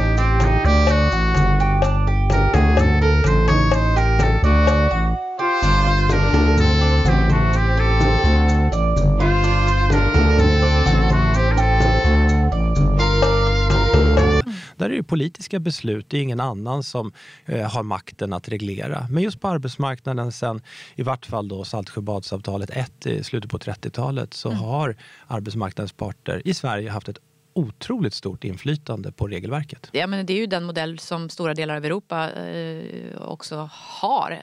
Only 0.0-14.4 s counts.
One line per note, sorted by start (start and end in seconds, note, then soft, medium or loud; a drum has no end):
0.00 0.58 A1 medium
0.00 0.16 D#4 medium
0.00 0.17 G4 medium
0.17 0.46 C4 medium
0.17 0.63 G4 medium
0.17 high conga soft
0.17 maracas medium
0.40 cowbell medium
0.40 high conga medium
0.40 maracas medium
0.44 0.67 D#4 medium
0.65 1.08 D2 loud
0.65 0.92 G4 loud
0.65 1.11 D5 medium
0.65 high conga soft
0.65 maracas soft
0.87 1.84 F#4 loud
0.87 cowbell loud
0.87 high conga soft
0.87 maracas medium
1.12 1.34 A1 medium
1.12 1.58 F#4 medium
1.12 high conga soft
1.12 maracas medium
1.35 2.48 G1 loud
1.35 cowbell medium
1.35 high conga medium
1.35 maracas medium
1.59 1.83 G4 medium
1.59 high conga soft
1.59 maracas soft
1.82 2.06 D4 medium
1.82 cowbell loud
1.82 high conga soft
1.82 maracas medium
2.07 2.53 G4 medium
2.07 high conga soft
2.30 2.55 A#4 medium
2.30 cowbell medium
2.30 high conga medium
2.30 maracas medium
2.54 3.21 D2 loud
2.54 3.00 F#4 medium
2.54 2.82 G#4 medium
2.54 cowbell medium
2.54 high conga loud
2.54 maracas soft
2.77 3.01 A4 medium
2.77 cowbell loud
2.77 high conga soft
2.77 low conga loud
2.77 maracas medium
3.02 3.48 A4 medium
3.02 3.28 A#4 loud
3.02 high conga soft
3.24 4.37 A1 medium
3.24 3.47 C5 medium
3.24 cowbell medium
3.24 high conga medium
3.24 maracas medium
3.48 3.95 D#4 medium
3.48 3.76 C#5 loud
3.48 cowbell medium
3.48 high conga medium
3.48 maracas soft
3.71 3.98 C5 medium
3.71 cowbell loud
3.71 maracas medium
3.96 4.42 G4 medium
3.96 4.24 A#4 loud
3.96 high conga soft
3.96 maracas medium
4.19 4.44 A4 medium
4.19 cowbell medium
4.19 high conga loud
4.19 maracas medium
4.43 4.87 D2 loud
4.43 5.12 F#4 loud
4.43 4.90 D5 medium
4.43 high conga soft
4.43 maracas soft
4.67 cowbell loud
4.67 high conga soft
4.67 maracas medium
4.91 5.14 A1 medium
4.91 5.37 F#4 medium
4.91 high conga soft
5.39 6.06 F4 loud
5.39 5.62 G4 medium
5.39 6.13 C5 loud
5.62 6.30 G1 loud
5.62 5.86 D4 medium
5.62 high conga soft
5.62 maracas medium
5.86 6.33 F4 medium
5.86 high conga soft
6.09 6.58 D4 medium
6.09 6.59 A#4 loud
6.09 high conga loud
6.09 maracas medium
6.33 7.01 D2 loud
6.33 6.80 A4 medium
6.33 high conga loud
6.33 maracas soft
6.57 7.03 C4 medium
6.57 7.10 A4 loud
6.57 high conga soft
6.57 low conga medium
6.57 maracas medium
6.81 7.04 D4 medium
6.81 high conga soft
7.04 8.17 A1 medium
7.04 7.30 C4 medium
7.04 7.28 F#4 medium
7.04 7.31 G4 medium
7.04 high conga medium
7.04 maracas medium
7.28 7.52 A3 medium
7.28 7.58 F#4 medium
7.28 7.76 C5 medium
7.28 high conga medium
7.28 maracas soft
7.52 7.78 C4 medium
7.52 7.81 G4 medium
7.52 high conga soft
7.52 maracas medium
7.77 8.73 C4 medium
7.77 8.23 G4 medium
7.77 8.73 A4 loud
7.77 high conga soft
8.00 high conga loud
8.00 maracas medium
8.24 8.68 D2 loud
8.24 8.71 F#4 medium
8.24 high conga soft
8.24 maracas soft
8.49 high conga soft
8.49 maracas medium
8.72 8.94 A1 medium
8.72 9.18 D5 medium
8.72 high conga soft
8.72 maracas medium
8.96 10.08 G1 medium
8.96 high conga medium
8.96 maracas medium
9.19 9.87 F4 loud
9.19 9.43 F4 medium
9.19 9.94 C5 loud
9.19 high conga soft
9.19 maracas soft
9.44 9.66 D4 medium
9.44 high conga soft
9.44 maracas medium
9.67 10.13 F4 medium
9.67 high conga soft
9.67 maracas medium
9.90 10.38 D4 medium
9.90 10.41 A#4 loud
9.90 high conga loud
9.90 maracas medium
10.14 10.82 D2 loud
10.14 10.61 A4 medium
10.14 high conga loud
10.14 maracas soft
10.39 11.10 C4 medium
10.39 11.10 A4 loud
10.39 high conga soft
10.39 low conga loud
10.39 maracas medium
10.62 10.85 D4 medium
10.62 high conga soft
10.86 11.98 A1 loud
10.86 11.09 F#4 medium
10.86 high conga medium
10.86 maracas medium
11.10 11.32 A3 medium
11.10 11.37 F#4 medium
11.10 11.56 C5 medium
11.10 high conga medium
11.10 maracas soft
11.34 11.51 C4 medium
11.34 11.53 G4 medium
11.34 maracas medium
11.49 11.57 D4 medium
11.49 11.61 A#4 medium
11.57 12.53 C4 medium
11.57 12.03 G4 medium
11.57 12.53 A4 loud
11.57 high conga soft
11.57 maracas medium
11.80 high conga loud
11.80 maracas medium
12.04 12.48 D2 loud
12.04 12.50 F#4 medium
12.04 high conga soft
12.04 maracas soft
12.29 high conga soft
12.29 maracas medium
12.51 12.74 A1 medium
12.51 12.98 D5 medium
12.51 high conga soft
12.75 13.88 G1 medium
12.75 high conga medium
12.75 maracas medium
12.98 13.22 F4 medium
12.98 13.66 A#4 medium
12.98 13.66 F5 loud
12.98 maracas soft
13.22 13.46 D4 medium
13.22 cowbell loud
13.22 high conga soft
13.22 maracas medium
13.47 13.92 F4 medium
13.47 high conga soft
13.70 14.14 A#4 medium
13.70 14.14 F5 loud
13.70 cowbell medium
13.70 high conga loud
13.70 maracas medium
13.93 14.41 D2 loud
13.93 14.40 A4 medium
13.93 cowbell medium
13.93 high conga loud
13.93 maracas soft
14.16 14.41 F#4 medium
14.16 14.41 D5 loud
14.16 cowbell loud
14.16 high conga soft
14.16 low conga loud
14.16 maracas medium